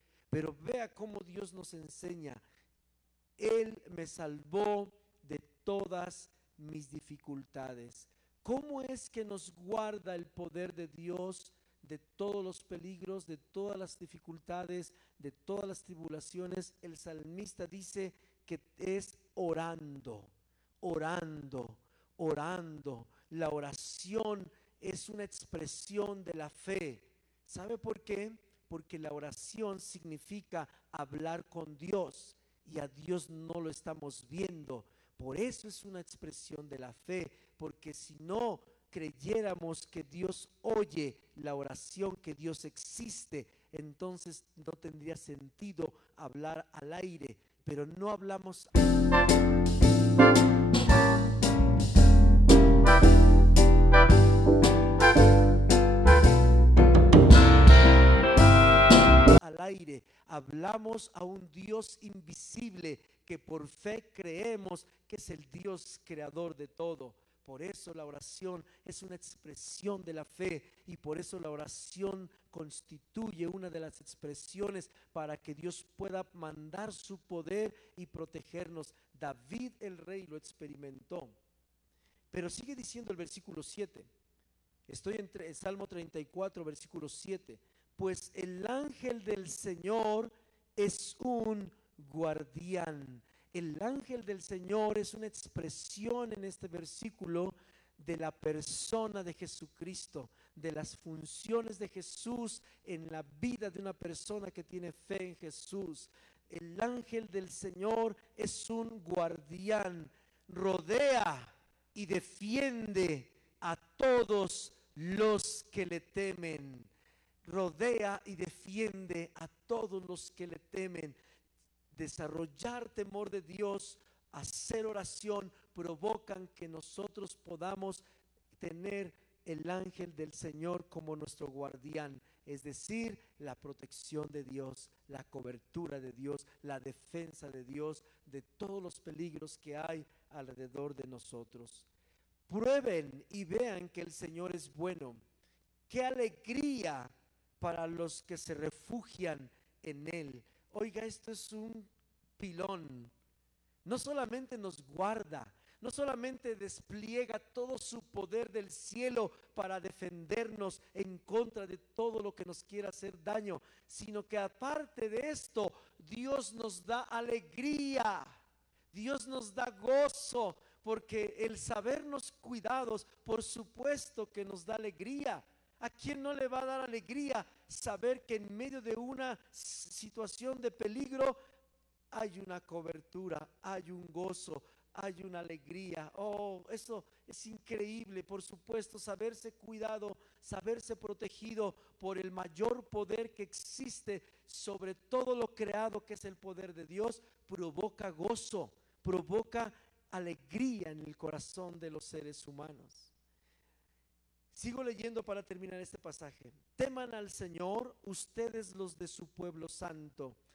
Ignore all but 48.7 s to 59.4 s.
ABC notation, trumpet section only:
X:1
M:4/4
L:1/8
Q:"Swing" 1/4=112
K:Cmix
V:1 name="Trumpet section"
z [Fcda] z3 [Fcdf] z2 | [GB^ca] z6 [E=Bdg] | z3 [E=Bdg] z3 [FABg] | z3 [FA=Bg] z4 |
z8 |]